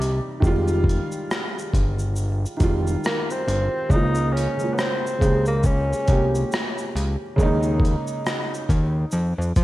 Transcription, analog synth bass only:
0.00 0.21 C2 medium
0.43 1.00 F1 medium
1.74 2.46 G1 medium
2.61 2.97 F1 loud
3.47 3.69 G1 medium
3.90 4.48 C#2 loud
5.22 5.94 C#2 medium
6.09 6.44 C2 medium
6.95 7.16 C#2 loud
7.38 7.96 D#2 loud
8.70 9.05 D#2 medium
9.13 9.34 F2 loud
9.38 9.53 F2 medium
9.57 9.64 F3 medium

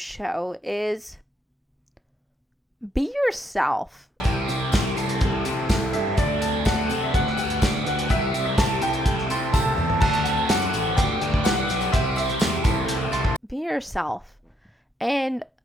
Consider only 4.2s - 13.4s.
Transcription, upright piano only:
4.20 4.68 G5 medium
5.93 6.09 E5 medium
6.12 6.18 E5 medium
6.18 6.62 D5 medium
6.66 7.03 F#5 medium
7.03 7.15 E5 medium
7.15 7.86 F#5 medium
7.87 8.11 F#5 medium
8.11 8.43 E5 loud
8.45 8.58 E5 medium
8.58 8.83 A5 loud
8.82 9.74 G5 loud
9.31 9.53 C6 loud
9.53 9.99 A5 loud
10.01 10.50 A5 loud
10.50 10.99 F#5 medium
10.97 11.41 G5 medium
11.44 11.94 F#5 medium
11.92 12.15 E5 medium
12.17 12.61 E5 medium
13.13 13.37 C6 loud

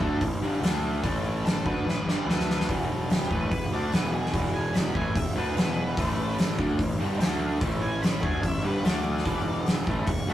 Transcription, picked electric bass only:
0.01 0.20 D2 medium
0.22 0.41 A1 medium
0.41 0.60 G1 medium
0.60 1.00 D2 loud
1.04 1.62 A1 medium
1.65 1.84 D2 medium
1.84 2.03 A1 medium
2.04 2.24 G1 loud
2.26 2.65 D2 medium
2.69 3.26 E1 loud
3.30 3.49 A1 medium
3.51 3.70 E1 medium
3.71 3.90 D2 medium
3.93 4.31 E1 medium
4.33 4.91 E1 medium
4.95 5.14 A1 medium
5.15 5.34 E1 medium
5.35 5.54 D2 medium
5.55 5.94 E1 medium
5.98 6.55 A1 medium
6.58 6.78 D2 medium
6.79 6.97 A1 medium
6.98 7.18 G1 medium
7.19 7.58 D2 medium
7.61 8.19 A1 medium
8.23 8.42 D2 medium
8.43 8.63 A1 medium
8.63 8.83 G1 loud
8.84 9.22 D2 medium
9.25 9.83 E1 medium
9.88 10.06 A1 medium
10.07 10.26 E1 medium
10.27 10.33 D2 loud

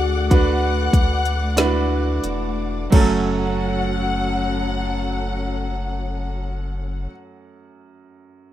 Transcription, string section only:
0.00 2.88 A3 medium
0.00 2.89 D5 medium
0.00 2.88 F#5 medium
0.00 2.89 D6 medium
2.92 7.07 F#3 medium
2.92 7.08 C#4 medium
2.92 7.08 A4 medium
2.92 7.08 F#5 medium

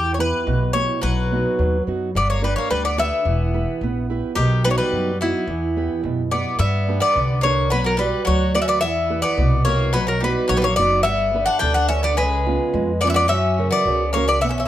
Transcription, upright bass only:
0.00 0.31 E2 loud
0.47 0.86 B1 medium
1.03 1.42 B1 medium
1.59 1.84 D#2 medium
1.87 2.12 F#2 medium
2.15 2.54 G1 medium
2.70 3.09 D2 medium
3.25 3.64 E1 medium
3.81 4.20 A#1 medium
4.36 4.75 B1 loud
4.92 5.31 F#2 medium
5.47 5.87 E2 loud
6.04 6.43 F#2 medium
6.59 6.98 G2 loud
7.16 7.70 C2 medium
7.70 8.10 B1 loud
8.27 8.82 D2 medium
8.82 9.21 E2 loud
9.37 9.94 C2 medium
9.94 10.33 B1 loud
10.49 10.75 A#1 medium
10.77 11.06 F#1 medium
11.06 11.45 G1 loud
11.62 12.18 D2 medium
12.18 12.57 C#2 loud
12.74 13.30 F2 medium
13.30 13.68 F#2 loud
13.85 14.41 C#2 medium
14.41 14.67 B1 loud

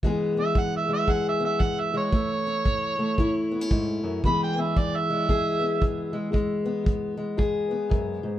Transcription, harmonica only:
0.40 0.61 E5 medium
0.59 0.75 F#5 medium
0.76 0.92 E5 medium
0.93 1.12 E5 medium
1.11 1.27 F#5 medium
1.28 1.44 E5 medium
1.45 1.63 E5 medium
1.62 1.81 F#5 medium
1.80 1.97 E5 medium
1.97 3.51 C#5 loud
4.26 4.42 B5 loud
4.43 4.62 G5 medium
4.61 4.80 E5 medium
4.78 4.97 D5 medium
4.96 5.97 E5 loud

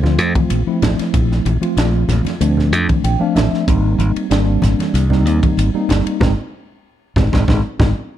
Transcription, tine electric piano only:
0.03 0.61 F3 medium
0.03 0.61 A3 medium
0.03 0.61 C4 medium
0.03 0.61 F4 medium
0.67 1.53 F3 medium
0.67 1.54 A3 medium
0.67 1.54 C4 medium
0.67 1.54 E4 medium
1.61 2.33 F3 medium
1.61 2.34 A3 medium
1.61 2.34 C4 medium
1.61 2.34 F4 medium
2.40 3.13 F3 medium
2.40 3.14 A3 medium
2.40 3.14 C4 medium
2.40 3.14 D4 medium
3.04 3.20 G5 medium
3.19 3.63 F3 medium
3.19 3.63 A3 medium
3.19 3.64 C4 medium
3.19 3.64 D4 loud
3.19 3.35 F5 medium
3.35 3.65 E5 medium
3.67 4.26 G3 medium
3.67 4.26 A#3 medium
3.67 4.26 C4 medium
3.67 4.26 D#4 medium
4.30 5.03 G3 medium
4.30 5.03 A#3 medium
4.30 5.04 C4 medium
4.30 5.04 D4 loud
5.10 5.68 G3 medium
5.10 5.68 A#3 medium
5.10 5.69 C4 medium
5.10 5.69 D#4 loud
5.74 6.21 G3 medium
5.74 6.21 A#3 medium
5.74 6.19 C4 medium
5.74 6.20 D#4 medium
6.20 6.32 G#3 loud
6.20 6.31 C4 medium
6.20 6.32 D#4 loud
7.16 7.27 G#3 medium
7.16 7.27 C4 medium
7.16 7.27 D#4 medium
7.32 7.42 G#3 medium
7.32 7.42 C4 medium
7.32 7.42 D#4 medium
7.48 7.59 G#3 medium
7.48 7.59 C4 medium
7.48 7.59 D#4 medium
7.79 7.90 G#3 medium
7.79 7.90 C4 medium
7.79 7.91 D#4 medium

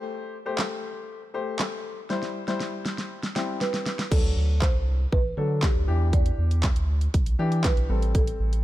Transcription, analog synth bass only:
4.12 4.33 D2 loud
4.37 4.69 D2 medium
4.75 5.06 C2 medium
5.13 5.34 A1 loud
5.37 5.69 D3 medium
5.75 5.86 D2 medium
5.88 6.31 E2 loud
6.38 6.70 E2 medium
6.76 7.08 D2 medium
7.14 7.35 B1 loud
7.39 7.71 E3 medium
7.77 7.88 B1 medium
7.90 8.32 A1 loud
8.40 8.63 A1 medium

